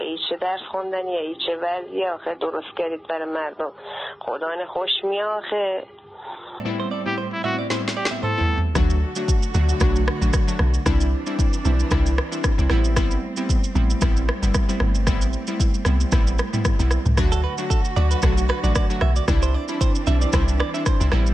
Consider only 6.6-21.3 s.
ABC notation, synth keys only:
X:1
M:4/4
L:1/16
Q:"Swing 16ths" 1/4=114
K:Dmix
V:1 name="Synth keys"
[A,,G,B,CE]2 z [A,,G,B,CE] z2 [A,,G,B,CE]2 [A,,G,B,CE]2 z [A,,G,B,CE] z [A,,G,B,CE] z2 | [F,A,DF]2 z [F,A,DF] z2 [F,A,DF]2 [F,A,DF]2 z [F,A,DF] z [F,A,DF] z2 | [G,CDE]2 z [G,CDE] z2 [G,CDE]2 [G,CDE]2 z [G,CDE] z [G,CDE] [G,B,CE]2 | [G,B,CE]2 z [G,B,CE] z2 [G,B,CE]2 [G,B,CE]2 z [G,B,CE] z [G,B,CE] z2 |
[G,B,CE]2 z [G,B,CE] z2 [G,B,CE]2 [G,B,CE]2 z [G,B,CE] z [G,B,CE] z2 | [F,A,DF]2 z [F,A,DF] z2 [F,A,DF]2 [F,A,DF]2 z [F,A,DF] z [F,A,DF] z2 | [G,CDE]2 z [G,CDE] z2 [G,CDE]2 [G,CDE]2 z [G,CDE] z [G,CDE] [G,B,CE]2 |]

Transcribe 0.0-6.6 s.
ای چه درس خوندنیه؟ ای چه وضعیه؟ آخه درست کردید برای مردم. خدا خوش می آخه